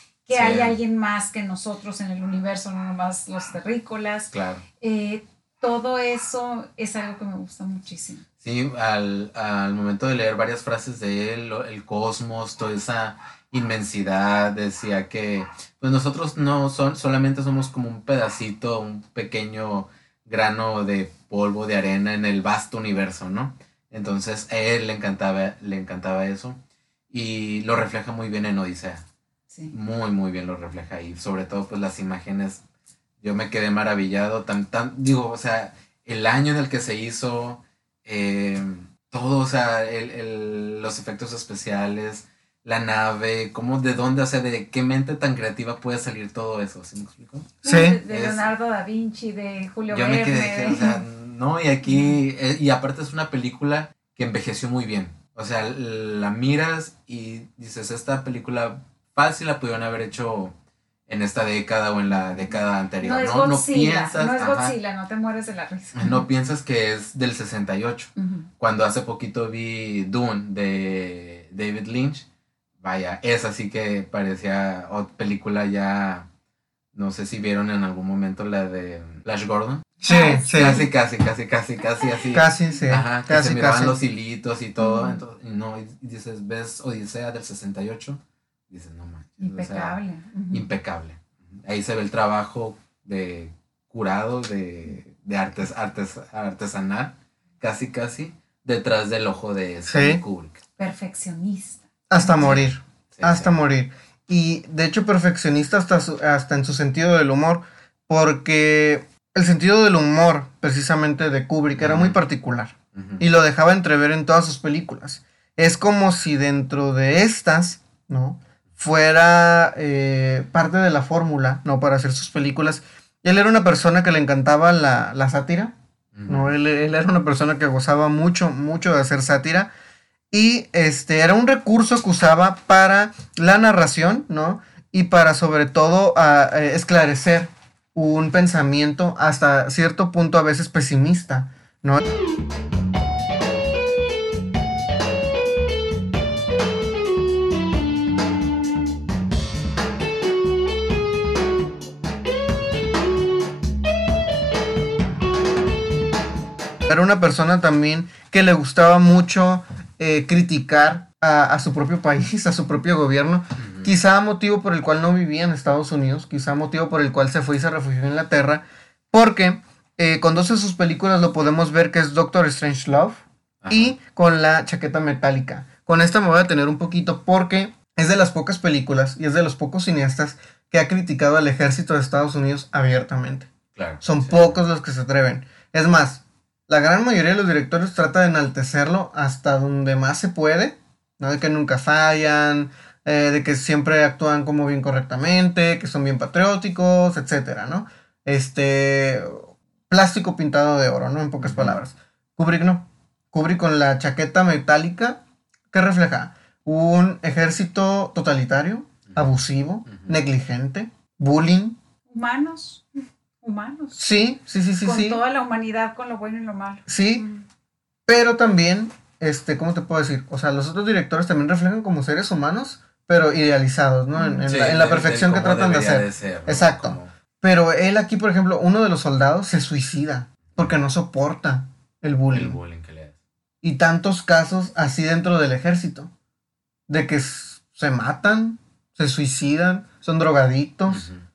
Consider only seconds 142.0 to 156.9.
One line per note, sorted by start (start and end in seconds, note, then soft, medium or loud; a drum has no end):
142.00 142.29 A4 medium
142.04 142.26 D2 medium
142.04 snare soft
142.04 closed hi-hat soft
142.27 closed hi-hat medium
142.38 142.70 D2 medium
142.50 snare soft
142.50 closed hi-hat medium
142.72 142.94 F#2 medium
142.72 kick medium
142.72 closed hi-hat medium
142.95 143.17 D2 loud
142.95 143.30 F#5 loud
142.95 kick medium
142.95 closed hi-hat medium
143.18 closed hi-hat medium
143.29 143.61 F#2 medium
143.29 143.40 D5 medium
143.41 143.72 C#5 medium
143.41 snare loud
143.41 closed hi-hat medium
143.64 143.85 D2 medium
143.64 closed hi-hat soft
143.74 144.06 B4 medium
143.86 closed hi-hat medium
143.98 144.30 D2 medium
144.08 144.30 A4 medium
144.08 closed hi-hat medium
144.32 144.53 F#2 medium
144.32 closed hi-hat medium
144.54 144.76 D2 loud
144.54 144.90 F#5 loud
144.54 kick medium
144.54 closed hi-hat medium
144.78 closed hi-hat medium
144.88 145.20 F#2 medium
144.88 145.01 D5 medium
145.00 145.35 C#5 medium
145.00 snare loud
145.00 closed hi-hat medium
145.23 145.44 D2 medium
145.23 closed hi-hat soft
145.35 145.68 B4 medium
145.45 closed hi-hat medium
145.57 145.89 D2 medium
145.68 145.89 A4 medium
145.68 closed hi-hat medium
145.91 146.12 F#2 medium
145.91 closed hi-hat medium
146.14 146.35 D2 loud
146.14 146.50 D5 medium
146.14 kick loud
146.14 closed hi-hat medium
146.36 closed hi-hat medium
146.48 146.80 F#2 medium
146.48 146.60 B4 medium
146.59 146.94 A4 loud
146.59 snare loud
146.59 closed hi-hat medium
146.82 147.03 D2 medium
146.82 closed hi-hat soft
146.95 147.04 G#4 medium
147.05 147.52 F#4 medium
147.05 closed hi-hat medium
147.17 147.48 D2 medium
147.27 closed hi-hat medium
147.50 147.71 F#2 medium
147.50 147.72 E4 medium
147.50 closed hi-hat medium
147.72 147.94 D2 loud
147.72 148.83 D4 medium
147.72 kick medium
147.72 closed hi-hat medium
147.95 closed hi-hat medium
148.07 148.39 F#2 medium
148.18 snare loud
148.18 closed hi-hat medium
148.41 148.62 D2 medium
148.41 closed hi-hat soft
148.63 closed hi-hat medium
148.75 149.07 D2 medium
148.86 closed hi-hat medium
149.09 149.30 F#2 medium
149.09 kick medium
149.09 snare soft
149.09 closed hi-hat medium
149.31 149.42 D2 medium
149.31 kick loud
149.31 crash medium
149.53 149.64 D3 medium
149.53 closed hi-hat medium
149.64 149.97 C#2 medium
149.77 snare loud
149.77 closed hi-hat medium
150.00 150.42 D3 medium
150.00 150.23 A4 loud
150.00 closed hi-hat medium
150.22 150.67 F#4 medium
150.22 snare soft
150.22 closed hi-hat medium
150.44 150.87 C#2 medium
150.44 closed hi-hat medium
150.67 150.90 A4 medium
150.67 closed hi-hat medium
150.90 151.01 D2 medium
150.90 151.36 G#4 medium
150.90 kick loud
150.90 closed hi-hat medium
151.13 151.24 D3 medium
151.13 closed hi-hat medium
151.24 151.56 C#2 medium
151.35 151.57 F#4 medium
151.35 snare loud
151.35 closed hi-hat medium
151.58 152.01 D3 loud
151.58 closed hi-hat medium
151.81 closed hi-hat medium
152.04 152.46 C#2 medium
152.04 snare soft
152.04 closed hi-hat medium
152.26 152.73 C#5 loud
152.26 closed hi-hat medium
152.48 152.60 D2 loud
152.48 kick loud
152.48 closed hi-hat medium
152.71 152.82 D3 medium
152.71 152.95 A4 medium
152.71 closed hi-hat medium
152.83 153.15 C#2 medium
152.94 153.37 F#4 medium
152.94 snare loud
152.94 closed hi-hat medium
153.17 153.60 D3 medium
153.17 closed hi-hat medium
153.40 snare soft
153.40 closed hi-hat medium
153.63 154.05 C#2 medium
153.63 closed hi-hat medium
153.85 154.28 E5 loud
153.85 closed hi-hat medium
154.08 154.19 D2 loud
154.08 kick medium
154.08 closed hi-hat medium
154.28 154.41 D3 medium
154.28 154.53 D5 medium
154.28 closed hi-hat medium
154.42 154.74 C#2 medium
154.51 154.94 A4 medium
154.51 snare loud
154.51 closed hi-hat medium
154.76 155.19 D3 loud
154.76 kick medium
154.76 closed hi-hat soft
154.99 kick loud
154.99 high tom medium
155.22 155.64 C#2 medium
155.22 155.68 F#4 medium
155.22 kick medium
155.33 snare medium
155.45 snare medium
155.56 floor tom medium
155.67 155.78 D2 loud
155.67 156.09 A4 loud
155.67 kick loud
155.67 closed hi-hat medium
155.90 156.00 D3 medium
155.90 closed hi-hat medium
156.01 156.33 C#2 medium
156.13 snare loud
156.13 closed hi-hat medium
156.35 156.78 D3 medium
156.35 closed hi-hat medium
156.59 snare soft
156.59 closed hi-hat medium
156.80 156.90 C#2 medium
156.80 156.90 B4 medium
156.80 closed hi-hat medium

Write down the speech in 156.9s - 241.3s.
Era una persona también que le gustaba mucho eh, criticar a, su propio país, a su propio gobierno, quizá motivo por el cual no vivía en Estados Unidos, quizá motivo por el cual se fue y se refugió en Inglaterra, porque eh, con dos de sus películas lo podemos ver que es Doctor Strange Love y con la chaqueta metálica. Con esta me voy a tener un poquito porque es de las pocas películas y es de los pocos cineastas que ha criticado al ejército de Estados Unidos abiertamente. Son pocos los que se atreven. Es más, la gran mayoría de los directores trata de enaltecerlo hasta donde más se puede, ¿no? De que nunca fallan, eh, de que siempre actúan como bien correctamente, que son bien patrióticos, etcétera, ¿no? Este, plástico pintado de oro, ¿no? En pocas palabras. Kubrick no. Kubrick con la chaqueta metálica, ¿qué refleja? Un ejército totalitario, abusivo, negligente, bullying. Humanos humanos. Sí, sí, sí, sí. Con toda la humanidad, con lo bueno y lo malo. Sí, pero también, este, ¿cómo te puedo decir? O sea, los otros directores también reflejan como seres humanos, pero idealizados, ¿no? En, la, perfección que tratan de hacer. Exacto. Pero él aquí, por ejemplo, uno de los soldados se suicida porque no soporta el bullying. El bullying que Y tantos casos así dentro del ejército. De que se matan, se suicidan, son drogadictos